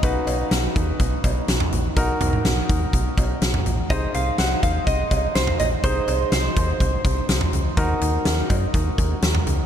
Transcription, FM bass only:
0, 0, Header, 1, 2, 480
1, 0, Start_track
1, 0, Tempo, 483871
1, 31, Time_signature, 4, 2, 24, 8
1, 9581, End_track
2, 0, Start_track
2, 0, Title_t, "FM bass"
2, 0, Program_c, 0, 39
2, 30, Note_on_c, 0, 35, 112
2, 198, Note_off_c, 0, 35, 0
2, 270, Note_on_c, 0, 35, 93
2, 438, Note_off_c, 0, 35, 0
2, 510, Note_on_c, 0, 35, 111
2, 678, Note_off_c, 0, 35, 0
2, 754, Note_on_c, 0, 39, 99
2, 921, Note_off_c, 0, 39, 0
2, 989, Note_on_c, 0, 35, 102
2, 1158, Note_off_c, 0, 35, 0
2, 1230, Note_on_c, 0, 35, 103
2, 1399, Note_off_c, 0, 35, 0
2, 1470, Note_on_c, 0, 35, 105
2, 1639, Note_off_c, 0, 35, 0
2, 1712, Note_on_c, 0, 34, 94
2, 1879, Note_off_c, 0, 34, 0
2, 1951, Note_on_c, 0, 35, 107
2, 2119, Note_off_c, 0, 35, 0
2, 2191, Note_on_c, 0, 35, 108
2, 2359, Note_off_c, 0, 35, 0
2, 2431, Note_on_c, 0, 35, 112
2, 2599, Note_off_c, 0, 35, 0
2, 2674, Note_on_c, 0, 39, 90
2, 2841, Note_off_c, 0, 39, 0
2, 2909, Note_on_c, 0, 35, 99
2, 3078, Note_off_c, 0, 35, 0
2, 3150, Note_on_c, 0, 35, 103
2, 3318, Note_off_c, 0, 35, 0
2, 3390, Note_on_c, 0, 35, 103
2, 3558, Note_off_c, 0, 35, 0
2, 3631, Note_on_c, 0, 34, 93
2, 3799, Note_off_c, 0, 34, 0
2, 3870, Note_on_c, 0, 36, 110
2, 4038, Note_off_c, 0, 36, 0
2, 4111, Note_on_c, 0, 36, 109
2, 4279, Note_off_c, 0, 36, 0
2, 4352, Note_on_c, 0, 36, 105
2, 4520, Note_off_c, 0, 36, 0
2, 4593, Note_on_c, 0, 39, 89
2, 4760, Note_off_c, 0, 39, 0
2, 4830, Note_on_c, 0, 36, 103
2, 4998, Note_off_c, 0, 36, 0
2, 5071, Note_on_c, 0, 36, 97
2, 5239, Note_off_c, 0, 36, 0
2, 5310, Note_on_c, 0, 36, 101
2, 5479, Note_off_c, 0, 36, 0
2, 5551, Note_on_c, 0, 34, 96
2, 5719, Note_off_c, 0, 34, 0
2, 5790, Note_on_c, 0, 36, 108
2, 5958, Note_off_c, 0, 36, 0
2, 6031, Note_on_c, 0, 36, 100
2, 6199, Note_off_c, 0, 36, 0
2, 6270, Note_on_c, 0, 36, 106
2, 6438, Note_off_c, 0, 36, 0
2, 6513, Note_on_c, 0, 39, 104
2, 6680, Note_off_c, 0, 39, 0
2, 6750, Note_on_c, 0, 36, 101
2, 6918, Note_off_c, 0, 36, 0
2, 6990, Note_on_c, 0, 36, 105
2, 7158, Note_off_c, 0, 36, 0
2, 7231, Note_on_c, 0, 36, 101
2, 7399, Note_off_c, 0, 36, 0
2, 7470, Note_on_c, 0, 37, 92
2, 7638, Note_off_c, 0, 37, 0
2, 7710, Note_on_c, 0, 39, 114
2, 7878, Note_off_c, 0, 39, 0
2, 7951, Note_on_c, 0, 39, 104
2, 8119, Note_off_c, 0, 39, 0
2, 8190, Note_on_c, 0, 39, 106
2, 8358, Note_off_c, 0, 39, 0
2, 8433, Note_on_c, 0, 42, 100
2, 8600, Note_off_c, 0, 42, 0
2, 8670, Note_on_c, 0, 39, 104
2, 8838, Note_off_c, 0, 39, 0
2, 8911, Note_on_c, 0, 39, 100
2, 9079, Note_off_c, 0, 39, 0
2, 9151, Note_on_c, 0, 39, 106
2, 9319, Note_off_c, 0, 39, 0
2, 9391, Note_on_c, 0, 37, 93
2, 9559, Note_off_c, 0, 37, 0
2, 9581, End_track
0, 0, End_of_file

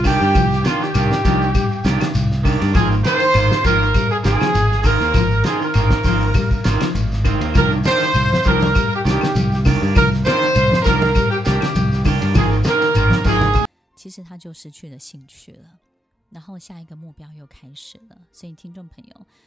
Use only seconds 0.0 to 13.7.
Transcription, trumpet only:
0, 0, Header, 1, 2, 480
1, 0, Start_track
1, 0, Key_signature, -3, "minor"
1, 0, Tempo, 600000
1, 280, Time_signature, 4, 2, 24, 8
1, 10923, End_track
2, 0, Start_track
2, 0, Title_t, "Trumpet"
2, 0, Program_c, 0, 56
2, 57, Note_on_c, 0, 67, 90
2, 542, Note_on_c, 0, 65, 79
2, 554, Note_off_c, 0, 67, 0
2, 662, Note_on_c, 0, 67, 82
2, 674, Note_off_c, 0, 65, 0
2, 1613, Note_off_c, 0, 67, 0
2, 2205, Note_on_c, 0, 68, 79
2, 2312, Note_off_c, 0, 68, 0
2, 2448, Note_on_c, 0, 72, 109
2, 2891, Note_off_c, 0, 72, 0
2, 2927, Note_on_c, 0, 70, 94
2, 3265, Note_off_c, 0, 70, 0
2, 3284, Note_on_c, 0, 68, 76
2, 3334, Note_off_c, 0, 68, 0
2, 3411, Note_on_c, 0, 68, 91
2, 3889, Note_on_c, 0, 70, 94
2, 3901, Note_off_c, 0, 68, 0
2, 4363, Note_off_c, 0, 70, 0
2, 4375, Note_on_c, 0, 68, 83
2, 4487, Note_off_c, 0, 68, 0
2, 4494, Note_on_c, 0, 70, 80
2, 5419, Note_off_c, 0, 70, 0
2, 6064, Note_on_c, 0, 70, 85
2, 6166, Note_off_c, 0, 70, 0
2, 6298, Note_on_c, 0, 72, 110
2, 6790, Note_on_c, 0, 70, 94
2, 6802, Note_off_c, 0, 72, 0
2, 7145, Note_off_c, 0, 70, 0
2, 7169, Note_on_c, 0, 67, 70
2, 7210, Note_off_c, 0, 67, 0
2, 7282, Note_on_c, 0, 67, 74
2, 7710, Note_off_c, 0, 67, 0
2, 7974, Note_on_c, 0, 70, 87
2, 8080, Note_off_c, 0, 70, 0
2, 8199, Note_on_c, 0, 72, 107
2, 8649, Note_off_c, 0, 72, 0
2, 8655, Note_on_c, 0, 70, 86
2, 9010, Note_off_c, 0, 70, 0
2, 9041, Note_on_c, 0, 67, 72
2, 9094, Note_off_c, 0, 67, 0
2, 9162, Note_on_c, 0, 67, 74
2, 9610, Note_off_c, 0, 67, 0
2, 9905, Note_on_c, 0, 68, 79
2, 10008, Note_off_c, 0, 68, 0
2, 10138, Note_on_c, 0, 70, 89
2, 10578, Note_off_c, 0, 70, 0
2, 10611, Note_on_c, 0, 68, 87
2, 10923, Note_off_c, 0, 68, 0
2, 10923, End_track
0, 0, End_of_file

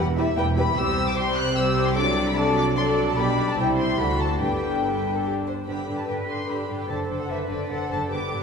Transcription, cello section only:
0, 0, Header, 1, 2, 480
1, 0, Start_track
1, 0, Key_signature, 1, "major"
1, 0, Tempo, 400802
1, 923, Time_signature, 3, 2, 24, 8
1, 4285, Tempo, 420168
1, 6685, Tempo, 406504
1, 9931, End_track
2, 0, Start_track
2, 0, Title_t, "Cello section"
2, 0, Program_c, 0, 48
2, 0, Note_on_c, 0, 40, 80
2, 389, Note_off_c, 0, 40, 0
2, 449, Note_on_c, 0, 40, 72
2, 869, Note_off_c, 0, 40, 0
2, 919, Note_on_c, 0, 48, 80
2, 3750, Note_off_c, 0, 48, 0
2, 3802, Note_on_c, 0, 47, 74
2, 4286, Note_off_c, 0, 47, 0
2, 4286, Note_on_c, 0, 48, 68
2, 4748, Note_off_c, 0, 48, 0
2, 4753, Note_on_c, 0, 38, 65
2, 5226, Note_off_c, 0, 38, 0
2, 5231, Note_on_c, 0, 43, 63
2, 6449, Note_off_c, 0, 43, 0
2, 6678, Note_on_c, 0, 67, 48
2, 7127, Note_off_c, 0, 67, 0
2, 7161, Note_on_c, 0, 71, 47
2, 7632, Note_off_c, 0, 71, 0
2, 7645, Note_on_c, 0, 67, 44
2, 8116, Note_on_c, 0, 69, 47
2, 8124, Note_off_c, 0, 67, 0
2, 8601, Note_off_c, 0, 69, 0
2, 8604, Note_on_c, 0, 71, 51
2, 9081, Note_on_c, 0, 69, 49
2, 9087, Note_off_c, 0, 71, 0
2, 9565, Note_off_c, 0, 69, 0
2, 9567, Note_on_c, 0, 67, 55
2, 9931, Note_off_c, 0, 67, 0
2, 9931, End_track
0, 0, End_of_file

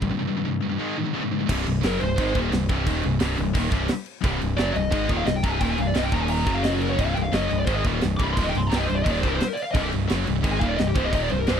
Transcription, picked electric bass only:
0, 0, Header, 1, 2, 480
1, 0, Start_track
1, 0, Key_signature, -3, "minor"
1, 0, Tempo, 344234
1, 155, Time_signature, 4, 2, 24, 8
1, 16164, End_track
2, 0, Start_track
2, 0, Title_t, "Picked electric bass"
2, 0, Program_c, 0, 34
2, 0, Note_on_c, 0, 34, 86
2, 142, Note_off_c, 0, 34, 0
2, 2087, Note_on_c, 0, 24, 96
2, 2305, Note_off_c, 0, 24, 0
2, 2325, Note_on_c, 0, 24, 85
2, 2543, Note_off_c, 0, 24, 0
2, 2565, Note_on_c, 0, 30, 100
2, 2783, Note_off_c, 0, 30, 0
2, 2806, Note_on_c, 0, 24, 83
2, 3023, Note_off_c, 0, 24, 0
2, 3044, Note_on_c, 0, 32, 98
2, 3262, Note_off_c, 0, 32, 0
2, 3279, Note_on_c, 0, 27, 103
2, 3500, Note_off_c, 0, 27, 0
2, 3519, Note_on_c, 0, 24, 82
2, 3739, Note_off_c, 0, 24, 0
2, 3756, Note_on_c, 0, 24, 103
2, 3978, Note_off_c, 0, 24, 0
2, 3993, Note_on_c, 0, 27, 97
2, 4216, Note_off_c, 0, 27, 0
2, 4238, Note_on_c, 0, 24, 88
2, 4458, Note_off_c, 0, 24, 0
2, 4467, Note_on_c, 0, 24, 97
2, 4692, Note_off_c, 0, 24, 0
2, 4727, Note_on_c, 0, 24, 90
2, 4942, Note_off_c, 0, 24, 0
2, 4958, Note_on_c, 0, 27, 101
2, 5171, Note_off_c, 0, 27, 0
2, 5180, Note_on_c, 0, 24, 94
2, 5407, Note_off_c, 0, 24, 0
2, 5908, Note_on_c, 0, 24, 100
2, 6131, Note_off_c, 0, 24, 0
2, 6158, Note_on_c, 0, 24, 84
2, 6377, Note_off_c, 0, 24, 0
2, 6386, Note_on_c, 0, 30, 102
2, 6610, Note_off_c, 0, 30, 0
2, 6623, Note_on_c, 0, 24, 84
2, 6848, Note_off_c, 0, 24, 0
2, 6867, Note_on_c, 0, 32, 99
2, 7090, Note_off_c, 0, 32, 0
2, 7107, Note_on_c, 0, 27, 96
2, 7322, Note_off_c, 0, 27, 0
2, 7330, Note_on_c, 0, 24, 81
2, 7561, Note_off_c, 0, 24, 0
2, 7581, Note_on_c, 0, 24, 97
2, 7807, Note_off_c, 0, 24, 0
2, 7825, Note_on_c, 0, 27, 92
2, 8049, Note_off_c, 0, 27, 0
2, 8061, Note_on_c, 0, 24, 85
2, 8286, Note_off_c, 0, 24, 0
2, 8294, Note_on_c, 0, 24, 102
2, 8523, Note_off_c, 0, 24, 0
2, 8536, Note_on_c, 0, 27, 102
2, 8987, Note_off_c, 0, 27, 0
2, 9019, Note_on_c, 0, 30, 97
2, 9692, Note_off_c, 0, 30, 0
2, 9751, Note_on_c, 0, 24, 98
2, 9972, Note_off_c, 0, 24, 0
2, 9993, Note_on_c, 0, 24, 82
2, 10207, Note_off_c, 0, 24, 0
2, 10216, Note_on_c, 0, 30, 102
2, 10444, Note_off_c, 0, 30, 0
2, 10473, Note_on_c, 0, 24, 90
2, 10693, Note_off_c, 0, 24, 0
2, 10704, Note_on_c, 0, 32, 93
2, 10928, Note_off_c, 0, 32, 0
2, 10946, Note_on_c, 0, 27, 103
2, 11170, Note_off_c, 0, 27, 0
2, 11200, Note_on_c, 0, 24, 82
2, 11413, Note_off_c, 0, 24, 0
2, 11422, Note_on_c, 0, 24, 100
2, 11647, Note_off_c, 0, 24, 0
2, 11676, Note_on_c, 0, 27, 95
2, 11895, Note_off_c, 0, 27, 0
2, 11917, Note_on_c, 0, 24, 89
2, 12136, Note_off_c, 0, 24, 0
2, 12156, Note_on_c, 0, 24, 104
2, 12375, Note_off_c, 0, 24, 0
2, 12413, Note_on_c, 0, 24, 88
2, 12625, Note_off_c, 0, 24, 0
2, 12636, Note_on_c, 0, 27, 108
2, 12856, Note_off_c, 0, 27, 0
2, 12875, Note_on_c, 0, 24, 102
2, 13095, Note_off_c, 0, 24, 0
2, 13586, Note_on_c, 0, 24, 98
2, 13811, Note_off_c, 0, 24, 0
2, 13857, Note_on_c, 0, 24, 91
2, 14069, Note_off_c, 0, 24, 0
2, 14089, Note_on_c, 0, 30, 107
2, 14304, Note_off_c, 0, 30, 0
2, 14333, Note_on_c, 0, 24, 83
2, 14547, Note_off_c, 0, 24, 0
2, 14561, Note_on_c, 0, 32, 96
2, 14781, Note_off_c, 0, 32, 0
2, 14810, Note_on_c, 0, 27, 103
2, 15026, Note_off_c, 0, 27, 0
2, 15053, Note_on_c, 0, 24, 84
2, 15264, Note_off_c, 0, 24, 0
2, 15272, Note_on_c, 0, 24, 106
2, 15497, Note_off_c, 0, 24, 0
2, 15521, Note_on_c, 0, 27, 97
2, 15742, Note_off_c, 0, 27, 0
2, 15778, Note_on_c, 0, 24, 85
2, 15992, Note_off_c, 0, 24, 0
2, 16019, Note_on_c, 0, 24, 98
2, 16164, Note_off_c, 0, 24, 0
2, 16164, End_track
0, 0, End_of_file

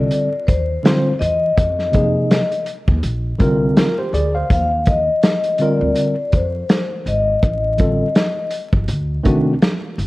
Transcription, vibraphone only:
0, 0, Header, 1, 2, 480
1, 0, Start_track
1, 0, Tempo, 731707
1, 1034, Time_signature, 4, 2, 24, 8
1, 6604, End_track
2, 0, Start_track
2, 0, Title_t, "Vibraphone"
2, 0, Program_c, 0, 11
2, 0, Note_on_c, 0, 74, 87
2, 307, Note_on_c, 0, 72, 85
2, 324, Note_off_c, 0, 74, 0
2, 782, Note_on_c, 0, 75, 83
2, 805, Note_off_c, 0, 72, 0
2, 1722, Note_off_c, 0, 75, 0
2, 2969, Note_on_c, 0, 77, 103
2, 3200, Note_on_c, 0, 75, 99
2, 3208, Note_off_c, 0, 77, 0
2, 3688, Note_on_c, 0, 74, 90
2, 3691, Note_off_c, 0, 75, 0
2, 4135, Note_off_c, 0, 74, 0
2, 4168, Note_on_c, 0, 72, 85
2, 4643, Note_on_c, 0, 75, 83
2, 4655, Note_off_c, 0, 72, 0
2, 5572, Note_off_c, 0, 75, 0
2, 6604, End_track
0, 0, End_of_file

